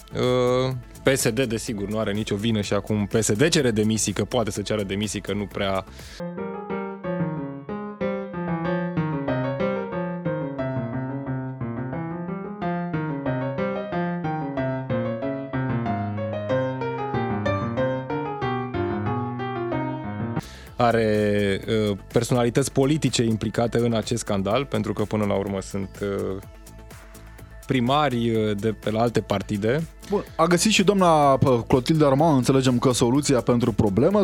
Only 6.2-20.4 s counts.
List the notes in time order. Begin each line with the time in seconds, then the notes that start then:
6.37 G3 A#4
6.54 G#4
6.70 G3 A#4
7.04 F3 C#5
7.20 D#3
7.37 C#3
7.69 G#3
8.01 G3 C5
8.33 F3
8.48 E3
8.65 F3 C#5
8.97 D#3
9.12 C#3
9.28 C3 D#5
9.44 C#5
9.60 G3 C5
9.76 A#4
9.92 F3 C#5
10.25 D#3 C5
10.41 C#3
10.58 C3 E5
10.76 A#2
10.93 C3
11.09 C#3
11.26 C3
11.61 A#2
11.77 C3
11.93 E3
12.11 F3
12.28 G3
12.44 G#3
12.62 F3 F5
12.93 D#3
13.09 C#3
13.26 C3 D#5
13.41 C#5
13.58 G3 C5
13.76 D#5
13.92 F3 F5
14.24 D#3 G5
14.41 C#3
14.57 C3 E5
14.90 A#2 C5
15.05 C#5
15.22 C#3 E5
15.53 C3
15.69 A#2
15.86 G#2 F5
16.17 C#5
16.33 D#5
16.49 C3 C5
16.81 A#4
16.98 G#4
17.14 A#2 G4
17.30 G#2
17.46 G2 D5
17.61 A#2
17.77 C3 C5
18.10 D3 A#4
18.25 G#4
18.42 B2 G4
18.74 G2 F4
18.90 G#2
19.06 B2 G#4
19.39 G4
19.55 F4
19.72 C3 D#4
20.04 G#2
20.20 A#2
20.36 D#3 G4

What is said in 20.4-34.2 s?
are uh, personalități politice implicate în acest scandal, pentru că până la urmă sunt uh, primari uh, de pe la alte partide. Bun, a găsit și doamna Clotilde Arman, înțelegem că soluția pentru problemă.